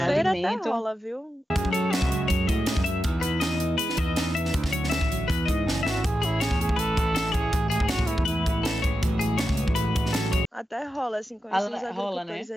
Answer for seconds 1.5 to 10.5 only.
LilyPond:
<<
  \new Staff \with { instrumentName = "Clean electric guitar" } { \time 4/4 \key a \lydian \tempo 4 = 160 r8 cis''8 e''4 cis''8 dis''4 e''8 | r8 b'8 dis''4 b'8 dis''4 e''8 | r8 cis''8 e''4 b'8 dis''4 e''8 | r8 gis'8 cis''4 b'4 a'8 cis''8 |
r8 gis'8 cis''4 b'4 a'8 cis''8 | r8 gis'8 cis''4 b'4 a'8 cis''8 | }
  \new Staff \with { instrumentName = "Trumpet" } { \time 4/4 \key a \lydian gis'8 a'8 fis'4 r2 | r1 | r2. r8 fis'8 | gis'8 e'8 gis'8 gis'8 a'4. gis'8~ |
gis'8 gis'8 fis'8 e'8 e'4. r8 | r1 | }
  \new Staff \with { instrumentName = "Clean electric guitar" } { \clef bass \time 4/4 \key a \lydian << { gis4 b16 cis'8. gis8 e'4. | <e b dis' e'>4 dis'4 gis16 b16 e'8 dis'8 b8 | r4 b16 cis'8. r4 dis'4 | r8 cis'8 e'8 e'4 e'4 cis'8 |
r8 gis8 b8 b4 b4 gis8 | <fis gis b e'>8 gis8 e'8 b4 b4 gis8 | } \\ { <fis, e>8 fis4 fis4. gis,8 fis,8 | e,8 e4 e2~ e8 | d8 fis4 fis8 e,8 e4 e8 | a,2 e4 e4 |
a,2 e4 e4 | a,2 a,4 fis4 | } >> }
  \new Staff \with { instrumentName = "Picked electric bass" } { \clef bass \time 4/4 \key a \lydian fis,16 fis,4 cis,8. fis,8 a,8. fis,8. | e,2 r8 e,4. | d,16 d,4 a,,8. e,8 gis,8 fis,,8 gis,,8 | a,,4~ a,,16 e,8 a,,8. a,,4 a,,8 |
a,,8. gis,,8 a,,16 a,16 e,8. a,,4 a,,8 | a,,4~ a,,16 cis,8 a,,8. a,,4 a,,8 | }
  \new DrumStaff \with { instrumentName = "Drums" } \drummode { \time 4/4 <hh bd>16 bd16 hh8 <hh sn>16 bd16 hh8 <hh bd>8 <hh bd>8 <hh sn>16 bd16 hh8 | <hh bd>8 hh8 <hh sn>8 hh8 hh16 sn16 <hh bd>8 <hh sn>8 hh16 sn16 | <hh bd>16 <bd sn>16 hh16 sn16 <hh sn>16 bd16 hh8 <hh bd>8 <hh bd>8 sn8 sn8 | <hh bd>8 hh8 <hh sn>16 bd16 hh16 bd16 hh8 <hh bd>8 <hh sn>8 <hh bd>8 |
<hh bd>8 hh16 bd16 <hh sn>16 bd16 hh16 bd16 hh8 <hh bd>8 <hh sn>8 <hh bd>8 | <hh bd>8 hh8 <hh sn>16 bd16 hh16 bd16 hh8 <hh bd>16 sn16 <hh sn>8 <hh bd>8 | }
>>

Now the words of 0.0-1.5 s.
Feira até rola, viu?